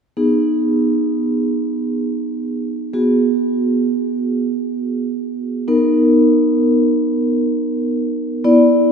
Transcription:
0.17 B3 D#4 G#4
2.93 B3 F#4 G#4
5.68 B3 D#4 A#4
8.44 B3 E4 D5

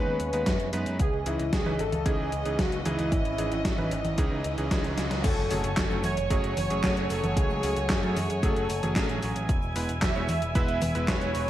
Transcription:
Already playing: G#3 B3 C#4 D#4 B4
0.07 D#2
0.20 D#2, closed hi-hat
0.33 D#2 G#3 B3 D#4 B4, closed hi-hat
0.46 F#2, kick, snare, closed hi-hat
0.60 F#2, closed hi-hat
0.73 F#2 G#3 B3 D#4 B4, closed hi-hat
0.86 F#2, closed hi-hat
0.99 C#2 E3 C#4 G#4 D#5, kick, closed hi-hat, riser
1.13 C#2
1.26 C#2 E3 C#4 D#4 E4 G#4, closed hi-hat
1.39 C#2, closed hi-hat
1.53 C#2 G#4, kick, snare, closed hi-hat
1.66 C#2 E3 C#4 D#4 B4, high conga
1.79 G#1 A4, closed hi-hat
1.92 C#2, closed hi-hat, high conga
2.06 C#2 E3 C#4 D#4 G#4, kick, closed hi-hat
2.19 C#2
2.32 C#2, closed hi-hat
2.46 C#2 E3 C#4 D#4 G#4, closed hi-hat
2.59 C#2 F#4, kick, snare, closed hi-hat
2.72 C#2, closed hi-hat
2.85 C#2 E3 C#4 D#4 E4 G#4, closed hi-hat, high conga
2.99 C#2, closed hi-hat, high conga
3.12 G#1, kick, closed hi-hat
3.25 G#1, closed hi-hat
3.38 G#1 E3 C#4 D#4 G#4, closed hi-hat
3.52 G#1, closed hi-hat
3.65 G#1, kick, snare, closed hi-hat
3.78 G#1 E3 C#4 D#4 B4, snare, high conga
3.91 G#1, closed hi-hat
4.05 G#1, closed hi-hat, high conga
4.18 C#2 E3 C#4 D#4 G#4, kick, closed hi-hat
4.32 C#2
4.44 C#2, closed hi-hat
4.58 C#2 E3 C#4 D#4 G#4, closed hi-hat
4.71 C#2 E3 C#4 D#4 G#4, kick, snare, closed hi-hat
4.84 C#2, snare, closed hi-hat
4.97 C#2, snare, closed hi-hat
5.11 C#2, snare, closed hi-hat
5.24 F#1 F#3 A3 F#4 A4 C#5 G#5, kick, closed hi-hat, crash, impact, cabasa
5.37 F#1, cabasa
5.51 F#1 F#3 A3 C#4 G#4, open hi-hat, cabasa
5.64 F#1, closed hi-hat, cabasa
5.77 F#1, kick, snare, clap, closed hi-hat, cabasa
5.91 F#1 F#3 A3 C#4 A4, cabasa
6.04 F#2 C#5, open hi-hat, high conga, cabasa
6.17 F#1, closed hi-hat, cabasa
6.30 F#1 F#3 A3 C#4 G#4 C#5, kick, closed hi-hat, cabasa
6.44 F#1, closed hi-hat, cabasa
6.57 F#1, open hi-hat, high conga, cabasa
6.70 F#1 F#3 A3 C#4 G#4, closed hi-hat, cabasa
6.83 F#1 F#3 A3 C#4 G#4, kick, snare, clap, closed hi-hat, cabasa
6.97 F#1, closed hi-hat, cabasa
7.10 F#1 A4, open hi-hat, cabasa
7.23 F#1, closed hi-hat, high conga, cabasa
7.36 C#2 G#4, kick, closed hi-hat, cabasa
7.50 C#2, cabasa
7.63 C#2 F#3 A3 C#4 G#4, open hi-hat, cabasa
7.77 C#2, closed hi-hat, cabasa
7.90 F#2 G#4, kick, snare, clap, closed hi-hat, cabasa
8.03 F#2 F#3 A3 C#4 A4, snare, cabasa
8.16 F#2, open hi-hat, high conga, cabasa
8.30 F#2, closed hi-hat, cabasa
8.43 F#1 F#3 A3 C#4 G#4 A4, kick, closed hi-hat, cabasa
8.56 F#1, closed hi-hat, cabasa
8.70 F#1, open hi-hat, cabasa
8.83 F#1 F#3 A3 C#4 G#4, closed hi-hat, high conga, cabasa
8.96 A1 F#3 A3 C#4 G#4, kick, snare, clap, closed hi-hat, cabasa
9.09 A1, closed hi-hat, cabasa
9.23 A1, open hi-hat, cabasa
9.36 A1, closed hi-hat, cabasa
9.49 E1 B3 E4, kick, closed hi-hat, cabasa
9.62 E1, cabasa
9.76 E1 G#3 B3 E4 B4, open hi-hat, cabasa
9.89 E1, closed hi-hat, cabasa
10.02 E1 E5, kick, snare, clap, closed hi-hat, cabasa
10.15 E1 G#3 B3 E4 C#5, cabasa
10.29 E2, open hi-hat, high conga, cabasa
10.42 E1, closed hi-hat, cabasa
10.55 E1 G#3 B3 E4 B4 E5, kick, closed hi-hat, cabasa
10.68 E1, closed hi-hat, cabasa
10.82 E1, open hi-hat, high conga, cabasa
10.95 E1 G#3 B3 E4 B4, closed hi-hat, cabasa
11.08 E1 G#3 B3 E4 B4 C#5, kick, snare, clap, closed hi-hat, cabasa
11.21 E1, closed hi-hat, cabasa
11.35 E1, open hi-hat, cabasa

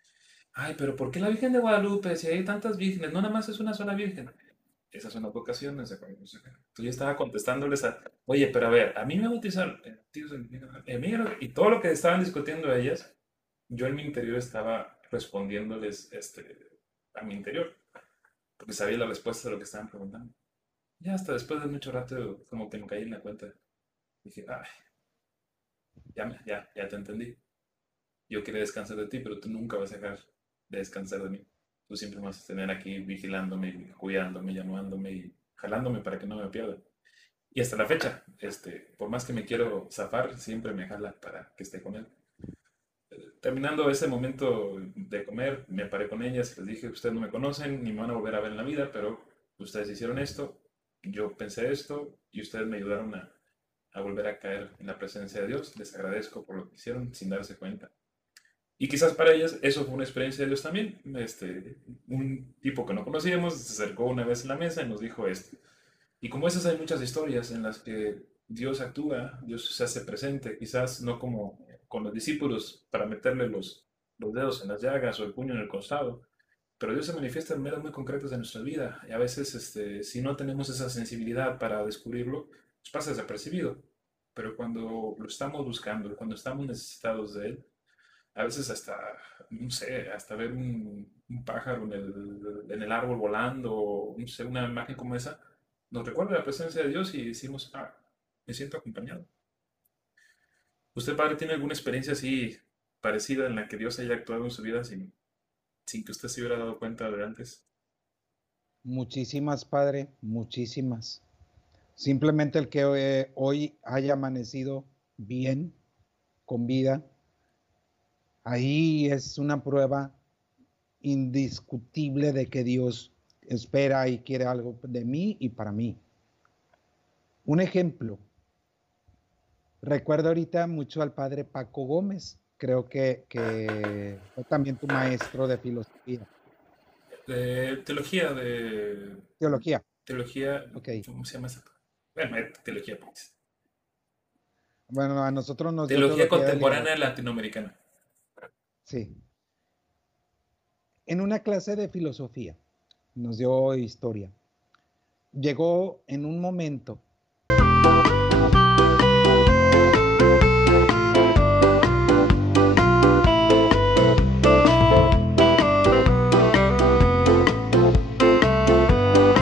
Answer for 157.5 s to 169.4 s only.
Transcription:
Already playing: C5
157.58 E1 G4, kick
157.83 B3 E4 G4 B4, ride
158.05 G1 G4 B4, cross-stick
158.30 A1 B3 E4 G4 B4, ride
158.53 B1 G4, kick
158.77 B3 E4 G4 B4, ride
158.99 C2 G4 B4, cross-stick
159.24 B3 E4 G4 B4, ride
159.47 F1 C5, kick
159.72 C4 F4 A4 C5, ride
159.93 A1 A4, cross-stick
160.19 C2 C4 F4 A4 C5, ride
160.41 B1 A4, kick
160.66 C4 F4 A4 C5, ride
160.89 A1 F4, cross-stick
161.14 C4 E4 F4 A4 C5, ride
161.36 G1 D4, kick
161.61 B3 D4 G4 B4, ride
161.83 B1 F4 G4 B4, cross-stick
162.08 A1 B3 D4 G4 B4, ride
162.30 G1, kick
162.55 B3 D4 G4 B4, ride
162.77 B1 F4 G4 B4, cross-stick
163.02 B3 D4 G4 B4, ride
163.24 A1 E4, kick
163.49 A3 C4 E4 A4 C5, ride
163.71 G1 E4 A4 B4, cross-stick
163.96 B1 A3 C4 E4 A4 C5, ride
164.18 C2, kick
164.43 A3 C4 D4 E4 A4 C5, ride
164.65 B1 E4, snare
164.81 mid tom
164.90 A3 C4 E4 A4 C5
164.97 floor tom
165.12 E1, kick
165.37 G3 B3 E4 G4 B4, ride
165.59 G1 D4 E4 G4, cross-stick
165.84 A1 G3 B3 E4 G4 B4, ride
165.92 C4
166.06 B1 B3, kick
166.31 G3 B3 E4 G4 B4, ride
166.39 A3
166.53 C2 G3 E4 G4, cross-stick
166.70 B3
166.78 G3 B3 E4 G4 B4, ride
167.01 F1, kick
167.25 A3 C4 F4 A4, ride
167.47 A1 F4 A4, cross-stick
167.72 B1 A3 C4 F4 A4, ride
167.95 A1, kick
168.20 A3 C4 F4 A4, ride
168.42 C2 A3, cross-stick
168.67 A3 C4 F4 A4, ride
168.89 G1 B3, kick
169.14 B3 D4 G4 B4, ride
169.36 B1 C4 G4 B4, cross-stick

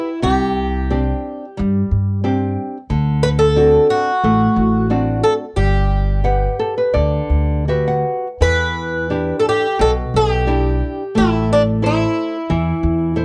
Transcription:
Already playing: E4
0.22 C2 C3 G4
0.90 C4 D4 G4
1.57 G2 G3
1.91 G2
2.24 C4 D4 G4
2.90 D2 D3
3.23 B4
3.39 A4
3.56 C4 D4 F#4
3.90 F#4
4.24 A1 A3
4.56 A1
4.90 C4 D4 F#4
5.24 A4
5.56 G1 G3 G4
6.24 G4 B4 F#5
6.59 A4
6.78 B4
6.94 D2 D3 D5
7.30 D2
7.68 F#4 G4 B4 E5
7.88 F#5
8.41 E2 E3 B4
9.10 D4 E4 G4
9.40 A4
9.49 G4
9.79 B1 B2 A4
10.14 B1 G4
10.47 D4 E4 G4
11.15 A1 A3 E4
11.53 D4
11.82 E4 A4 C5
12.50 E2 E3
12.83 E2
13.16 E4 A4 C5

